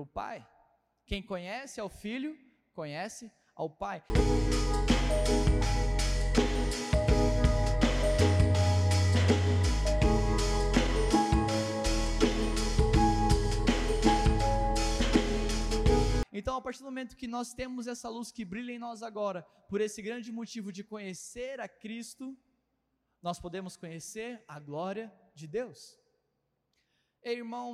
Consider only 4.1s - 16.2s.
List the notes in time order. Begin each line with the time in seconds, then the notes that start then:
Already playing: B4
4.15 F#1 B3 D#4 G#4, kick, open hi-hat, maracas
4.52 B4, open hi-hat, maracas
4.74 maracas
4.88 F#1 D#4, snare, open hi-hat, maracas
5.10 D#5, triangle
5.25 B3 D#4 G#4, open hi-hat, maracas
5.46 D#4, kick, maracas
5.61 G#5, open hi-hat, maracas
5.98 D#4, open hi-hat, maracas
6.21 maracas
6.35 B3 D#4 G#4 B4, snare, open hi-hat, maracas
6.55 D#4, triangle
6.71 open hi-hat, maracas
6.93 D#5, kick, maracas
7.08 F#1 B3 D#4 G#4, kick, open hi-hat, maracas
7.44 B4, kick, open hi-hat, maracas
7.66 closed hi-hat, maracas
7.81 D#4, snare, open hi-hat, maracas
8.03 D#5, triangle
8.18 F#2 B3 D#4 G#4, snare, open hi-hat, maracas
8.39 D#4, kick, maracas
8.54 G#5, open hi-hat, maracas
8.91 D#4, open hi-hat, maracas
9.13 snare, maracas
9.28 B3 D#4 G#4 B4, snare, open hi-hat, maracas
9.49 D#4
9.64 G#1, open hi-hat, maracas
9.85 D#5, closed hi-hat, maracas
10.01 F#1 A3 E4 G#4, kick, open hi-hat, maracas
10.38 G#4, open hi-hat, maracas
10.60 maracas
10.74 E4, snare, open hi-hat, maracas
10.96 A4, triangle
11.10 A3 E4 G#5, open hi-hat, maracas
11.32 E4, kick, maracas
11.48 C#5, open hi-hat, maracas
11.84 E1 E4, open hi-hat, maracas
12.06 maracas
12.20 A3 E4 G#4, snare, open hi-hat, maracas
12.42 E4, triangle
12.56 open hi-hat, maracas
12.79 A4, kick, maracas
12.93 A3 E4 G#5, kick, open hi-hat, maracas
13.30 G#4, kick, open hi-hat, maracas
13.51 closed hi-hat, maracas
13.67 E4, snare, open hi-hat, maracas
13.88 A4, triangle
14.02 A3 E4 G#5, snare, open hi-hat, maracas
14.25 E4, kick, maracas
14.39 C#5, open hi-hat, maracas
14.76 E4, open hi-hat, maracas
14.98 E1, snare, maracas
15.13 A3 E4 G#4, snare, open hi-hat, maracas
15.35 E4
15.49 open hi-hat, maracas
15.71 A4, closed hi-hat, maracas
15.86 F#1 B3 D#4 G#4, kick, open hi-hat, maracas